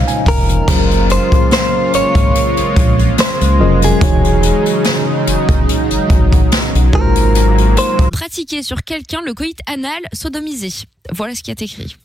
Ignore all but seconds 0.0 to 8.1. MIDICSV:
0, 0, Header, 1, 6, 480
1, 0, Start_track
1, 0, Tempo, 833333
1, 393, Time_signature, 4, 2, 24, 8
1, 4667, End_track
2, 0, Start_track
2, 0, Title_t, "Clean electric guitar"
2, 0, Program_c, 0, 27
2, 0, Note_on_c, 0, 73, 88
2, 136, Note_off_c, 0, 73, 0
2, 163, Note_on_c, 0, 70, 99
2, 641, Note_off_c, 0, 70, 0
2, 643, Note_on_c, 0, 72, 105
2, 875, Note_off_c, 0, 72, 0
2, 882, Note_on_c, 0, 72, 106
2, 1121, Note_off_c, 0, 72, 0
2, 1123, Note_on_c, 0, 73, 108
2, 1815, Note_off_c, 0, 73, 0
2, 1845, Note_on_c, 0, 72, 105
2, 2186, Note_off_c, 0, 72, 0
2, 2214, Note_on_c, 0, 68, 81
2, 2905, Note_off_c, 0, 68, 0
2, 4004, Note_on_c, 0, 70, 101
2, 4482, Note_off_c, 0, 70, 0
2, 4484, Note_on_c, 0, 72, 114
2, 4667, Note_off_c, 0, 72, 0
2, 4667, End_track
3, 0, Start_track
3, 0, Title_t, "Tine electric piano"
3, 0, Program_c, 1, 4
3, 0, Control_c, 1, 64, 127
3, 0, Note_on_c, 1, 56, 69
3, 0, Note_on_c, 1, 61, 74
3, 0, Note_on_c, 1, 63, 69
3, 0, Note_on_c, 1, 65, 69
3, 0, Note_on_c, 1, 73, 84
3, 0, Note_on_c, 1, 77, 76
3, 43, Note_on_c, 1, 80, 71
3, 370, Note_off_c, 1, 80, 0
3, 392, Note_on_c, 1, 54, 75
3, 393, Note_off_c, 1, 61, 0
3, 393, Note_on_c, 1, 61, 68
3, 395, Note_off_c, 1, 65, 0
3, 395, Note_on_c, 1, 65, 69
3, 397, Note_on_c, 1, 68, 69
3, 398, Note_on_c, 1, 70, 66
3, 400, Note_on_c, 1, 72, 80
3, 401, Control_c, 1, 64, 0
3, 403, Note_off_c, 1, 73, 0
3, 404, Note_off_c, 1, 56, 0
3, 404, Note_off_c, 1, 77, 0
3, 406, Note_off_c, 1, 63, 0
3, 516, Control_c, 1, 64, 127
3, 1153, Note_off_c, 1, 54, 0
3, 1154, Note_off_c, 1, 61, 0
3, 1155, Note_off_c, 1, 65, 0
3, 1156, Note_off_c, 1, 68, 0
3, 1156, Note_off_c, 1, 70, 0
3, 1157, Note_off_c, 1, 72, 0
3, 2070, Note_on_c, 1, 54, 76
3, 2071, Note_on_c, 1, 61, 73
3, 2073, Note_on_c, 1, 65, 71
3, 2075, Note_on_c, 1, 68, 67
3, 2076, Note_on_c, 1, 70, 75
3, 2078, Note_on_c, 1, 75, 86
3, 2265, Note_off_c, 1, 54, 0
3, 2266, Note_off_c, 1, 61, 0
3, 2266, Note_off_c, 1, 65, 0
3, 2268, Note_off_c, 1, 68, 0
3, 2268, Note_off_c, 1, 70, 0
3, 2269, Note_off_c, 1, 75, 0
3, 2312, Note_on_c, 1, 52, 71
3, 2313, Note_on_c, 1, 63, 70
3, 2317, Note_on_c, 1, 66, 69
3, 2318, Note_on_c, 1, 68, 68
3, 2319, Control_c, 1, 64, 0
3, 2320, Note_on_c, 1, 73, 81
3, 2414, Control_c, 1, 64, 127
3, 3073, Note_off_c, 1, 52, 0
3, 3074, Note_off_c, 1, 63, 0
3, 3076, Note_off_c, 1, 66, 0
3, 3076, Note_off_c, 1, 68, 0
3, 3077, Note_off_c, 1, 73, 0
3, 3992, Note_on_c, 1, 56, 83
3, 3993, Note_on_c, 1, 63, 77
3, 3996, Note_on_c, 1, 65, 81
3, 3997, Note_on_c, 1, 66, 73
3, 3999, Note_on_c, 1, 70, 76
3, 4001, Control_c, 1, 64, 0
3, 4001, Note_on_c, 1, 71, 74
3, 4037, Note_off_c, 1, 71, 0
3, 4038, Note_on_c, 1, 72, 91
3, 4095, Control_c, 1, 64, 127
3, 4667, Note_off_c, 1, 56, 0
3, 4667, Note_off_c, 1, 63, 0
3, 4667, Note_off_c, 1, 65, 0
3, 4667, Note_off_c, 1, 66, 0
3, 4667, Note_off_c, 1, 70, 0
3, 4667, Note_off_c, 1, 72, 0
3, 4667, End_track
4, 0, Start_track
4, 0, Title_t, "Analog synth pad"
4, 0, Program_c, 2, 89
4, 0, Note_on_c, 2, 46, 81
4, 0, Note_on_c, 2, 53, 75
4, 0, Note_on_c, 2, 63, 91
4, 368, Note_off_c, 2, 46, 0
4, 374, Note_off_c, 2, 53, 0
4, 375, Note_off_c, 2, 63, 0
4, 391, Note_on_c, 2, 49, 84
4, 391, Note_on_c, 2, 56, 79
4, 392, Note_on_c, 2, 65, 90
4, 393, Note_on_c, 2, 58, 78
4, 2293, Note_off_c, 2, 49, 0
4, 2293, Note_off_c, 2, 65, 0
4, 2294, Note_off_c, 2, 58, 0
4, 2313, Note_on_c, 2, 49, 89
4, 2314, Note_on_c, 2, 63, 99
4, 2315, Note_on_c, 2, 54, 79
4, 3969, Note_off_c, 2, 56, 0
4, 3976, Note_off_c, 2, 49, 0
4, 3977, Note_off_c, 2, 63, 0
4, 3995, Note_on_c, 2, 48, 86
4, 3995, Note_on_c, 2, 58, 79
4, 3995, Note_on_c, 2, 77, 97
4, 4667, Note_off_c, 2, 48, 0
4, 4667, Note_off_c, 2, 54, 0
4, 4667, Note_off_c, 2, 58, 0
4, 4667, Note_off_c, 2, 77, 0
4, 4667, End_track
5, 0, Start_track
5, 0, Title_t, "Analog synth bass"
5, 0, Program_c, 3, 38
5, 152, Note_on_c, 3, 29, 97
5, 339, Note_off_c, 3, 29, 0
5, 392, Note_on_c, 3, 30, 114
5, 680, Note_off_c, 3, 30, 0
5, 1116, Note_on_c, 3, 32, 48
5, 1167, Note_off_c, 3, 32, 0
5, 1241, Note_on_c, 3, 32, 91
5, 1328, Note_off_c, 3, 32, 0
5, 1485, Note_on_c, 3, 34, 53
5, 1528, Note_off_c, 3, 34, 0
5, 1593, Note_on_c, 3, 34, 94
5, 1780, Note_off_c, 3, 34, 0
5, 1966, Note_on_c, 3, 37, 95
5, 2077, Note_on_c, 3, 29, 103
5, 2085, Note_off_c, 3, 37, 0
5, 2262, Note_off_c, 3, 29, 0
5, 2312, Note_on_c, 3, 28, 110
5, 2601, Note_off_c, 3, 28, 0
5, 3037, Note_on_c, 3, 30, 50
5, 3087, Note_off_c, 3, 30, 0
5, 3162, Note_on_c, 3, 30, 94
5, 3248, Note_off_c, 3, 30, 0
5, 3407, Note_on_c, 3, 32, 50
5, 3450, Note_off_c, 3, 32, 0
5, 3515, Note_on_c, 3, 32, 82
5, 3701, Note_off_c, 3, 32, 0
5, 3887, Note_on_c, 3, 35, 103
5, 3972, Note_off_c, 3, 35, 0
5, 3994, Note_on_c, 3, 32, 117
5, 4469, Note_off_c, 3, 32, 0
5, 4667, End_track
6, 0, Start_track
6, 0, Title_t, "Drums"
6, 44, Note_on_c, 9, 42, 49
6, 102, Note_off_c, 9, 42, 0
6, 150, Note_on_c, 9, 46, 73
6, 151, Note_on_c, 9, 36, 90
6, 208, Note_off_c, 9, 46, 0
6, 209, Note_off_c, 9, 36, 0
6, 281, Note_on_c, 9, 42, 45
6, 339, Note_off_c, 9, 42, 0
6, 391, Note_on_c, 9, 36, 126
6, 391, Note_on_c, 9, 42, 76
6, 391, Note_on_c, 9, 49, 108
6, 448, Note_off_c, 9, 36, 0
6, 449, Note_off_c, 9, 42, 0
6, 449, Note_off_c, 9, 49, 0
6, 524, Note_on_c, 9, 42, 49
6, 582, Note_off_c, 9, 42, 0
6, 631, Note_on_c, 9, 42, 67
6, 688, Note_off_c, 9, 42, 0
6, 760, Note_on_c, 9, 36, 92
6, 760, Note_on_c, 9, 42, 53
6, 818, Note_off_c, 9, 36, 0
6, 818, Note_off_c, 9, 42, 0
6, 869, Note_on_c, 9, 42, 64
6, 875, Note_on_c, 9, 38, 116
6, 926, Note_off_c, 9, 42, 0
6, 933, Note_off_c, 9, 38, 0
6, 1113, Note_on_c, 9, 42, 74
6, 1171, Note_off_c, 9, 42, 0
6, 1239, Note_on_c, 9, 36, 104
6, 1239, Note_on_c, 9, 42, 61
6, 1297, Note_off_c, 9, 36, 0
6, 1297, Note_off_c, 9, 42, 0
6, 1355, Note_on_c, 9, 42, 79
6, 1412, Note_off_c, 9, 42, 0
6, 1479, Note_on_c, 9, 42, 50
6, 1537, Note_off_c, 9, 42, 0
6, 1591, Note_on_c, 9, 42, 71
6, 1592, Note_on_c, 9, 36, 107
6, 1649, Note_off_c, 9, 42, 0
6, 1650, Note_off_c, 9, 36, 0
6, 1723, Note_on_c, 9, 42, 48
6, 1780, Note_off_c, 9, 42, 0
6, 1831, Note_on_c, 9, 42, 82
6, 1835, Note_on_c, 9, 38, 116
6, 1888, Note_off_c, 9, 42, 0
6, 1892, Note_off_c, 9, 38, 0
6, 1964, Note_on_c, 9, 42, 50
6, 2022, Note_off_c, 9, 42, 0
6, 2200, Note_on_c, 9, 42, 70
6, 2258, Note_off_c, 9, 42, 0
6, 2311, Note_on_c, 9, 42, 87
6, 2312, Note_on_c, 9, 36, 126
6, 2368, Note_off_c, 9, 42, 0
6, 2369, Note_off_c, 9, 36, 0
6, 2444, Note_on_c, 9, 42, 48
6, 2502, Note_off_c, 9, 42, 0
6, 2551, Note_on_c, 9, 42, 68
6, 2609, Note_off_c, 9, 42, 0
6, 2681, Note_on_c, 9, 42, 55
6, 2739, Note_off_c, 9, 42, 0
6, 2789, Note_on_c, 9, 42, 64
6, 2796, Note_on_c, 9, 38, 121
6, 2847, Note_off_c, 9, 42, 0
6, 2853, Note_off_c, 9, 38, 0
6, 3036, Note_on_c, 9, 42, 75
6, 3093, Note_off_c, 9, 42, 0
6, 3160, Note_on_c, 9, 36, 106
6, 3162, Note_on_c, 9, 42, 61
6, 3218, Note_off_c, 9, 36, 0
6, 3220, Note_off_c, 9, 42, 0
6, 3276, Note_on_c, 9, 42, 76
6, 3334, Note_off_c, 9, 42, 0
6, 3401, Note_on_c, 9, 42, 51
6, 3458, Note_off_c, 9, 42, 0
6, 3512, Note_on_c, 9, 42, 67
6, 3513, Note_on_c, 9, 36, 108
6, 3569, Note_off_c, 9, 42, 0
6, 3571, Note_off_c, 9, 36, 0
6, 3643, Note_on_c, 9, 36, 94
6, 3645, Note_on_c, 9, 42, 51
6, 3701, Note_off_c, 9, 36, 0
6, 3702, Note_off_c, 9, 42, 0
6, 3753, Note_on_c, 9, 42, 84
6, 3757, Note_on_c, 9, 38, 117
6, 3811, Note_off_c, 9, 42, 0
6, 3814, Note_off_c, 9, 38, 0
6, 3887, Note_on_c, 9, 42, 49
6, 3945, Note_off_c, 9, 42, 0
6, 3993, Note_on_c, 9, 36, 110
6, 4051, Note_off_c, 9, 36, 0
6, 4121, Note_on_c, 9, 42, 74
6, 4179, Note_off_c, 9, 42, 0
6, 4233, Note_on_c, 9, 42, 87
6, 4290, Note_off_c, 9, 42, 0
6, 4366, Note_on_c, 9, 42, 47
6, 4423, Note_off_c, 9, 42, 0
6, 4473, Note_on_c, 9, 42, 69
6, 4531, Note_off_c, 9, 42, 0
6, 4602, Note_on_c, 9, 36, 96
6, 4602, Note_on_c, 9, 42, 50
6, 4660, Note_off_c, 9, 36, 0
6, 4660, Note_off_c, 9, 42, 0
6, 4667, End_track
0, 0, End_of_file